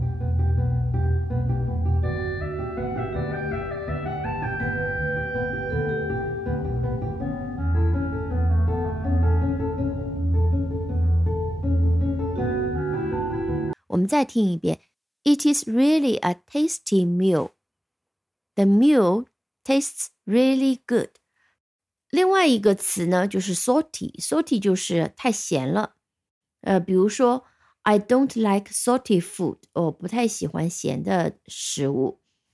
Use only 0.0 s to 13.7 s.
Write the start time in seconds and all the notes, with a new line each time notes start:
0.02 G4
0.20 E1 B3
0.39 G4
0.56 B1 B3
0.93 E1 G4
1.30 B1 B3
1.49 G4
1.67 E1 B3
1.85 G4
2.03 G1 B3 F#4 D5
2.40 D2 E5
2.59 G4
2.77 G1 B3 F#5
2.96 G4 E5
3.13 D2 B3 G4 D5
3.33 G5
3.51 G1 G4 E5
3.71 D5
3.87 D2 B3 E5
4.06 G4 F#5
4.23 G1 B3 A5
4.42 G4 G5
4.60 G1 B3 B4
4.97 D2
5.16 G4
5.34 G1 B3
5.53 G4
5.70 D2 B3 A4
5.89 G4
6.09 G1 G4
6.46 D2 B3
6.64 B1 G4
6.83 A1 B3
7.02 G1 G4
7.20 G1 B3 C#4
7.57 E2 C#4
7.75 E4 A4
7.93 G1 C#4
8.12 A4
8.31 E2 B3
8.50 A3
8.67 G1 B3 A4
8.85 A3
9.04 E2 B3 C#4
9.23 C#4 A4
9.41 G1 C#4
9.60 A4
9.78 G1 C#4
10.16 E2
10.34 A4
10.52 G1 C#4
10.71 A4
10.89 E2 B3
11.26 G1 A4
11.63 E2 C#4
11.82 A4
11.99 G1 C#4
12.19 A4
12.36 G1 B3 F#4
12.73 D2 C#4
12.93 E4 G4
13.11 G1 B3 D4
13.30 E4 G4
13.48 D2 B3
13.70 D4